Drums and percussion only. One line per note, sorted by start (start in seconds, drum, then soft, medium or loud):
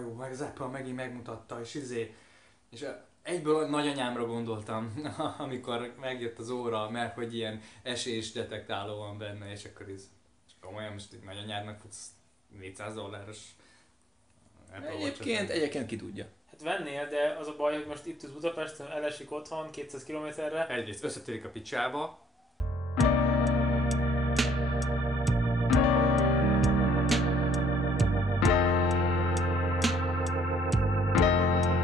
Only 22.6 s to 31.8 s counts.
23.00 kick loud
23.00 closed hi-hat medium
23.47 closed hi-hat soft
23.91 closed hi-hat medium
24.37 snare loud
24.37 closed hi-hat medium
24.82 closed hi-hat medium
25.27 kick loud
25.27 closed hi-hat medium
25.73 kick loud
25.73 closed hi-hat medium
26.18 closed hi-hat soft
26.63 kick medium
26.63 closed hi-hat medium
27.09 snare loud
27.09 closed hi-hat medium
27.54 closed hi-hat medium
28.00 kick loud
28.00 closed hi-hat medium
28.45 kick loud
28.45 closed hi-hat medium
28.91 closed hi-hat soft
29.37 closed hi-hat medium
29.82 snare loud
29.82 closed hi-hat medium
30.27 closed hi-hat medium
30.72 kick loud
30.72 closed hi-hat medium
31.18 kick loud
31.18 closed hi-hat medium
31.63 closed hi-hat soft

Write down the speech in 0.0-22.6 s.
jó, meg az Apple megint megmutatta, és izé. És egyből a nagyanyámra gondoltam, amikor megjött az óra, mert hogy ilyen esés detektáló van benne, és akkor ez és komolyan most egy nagyanyádnak futsz 400 dolláros. Egyébként, egyébként ki tudja. Hát vennél, de az a baj, hogy most itt az Budapesten, elesik otthon 200 kilométerre. Egyrészt összetörik a picsába,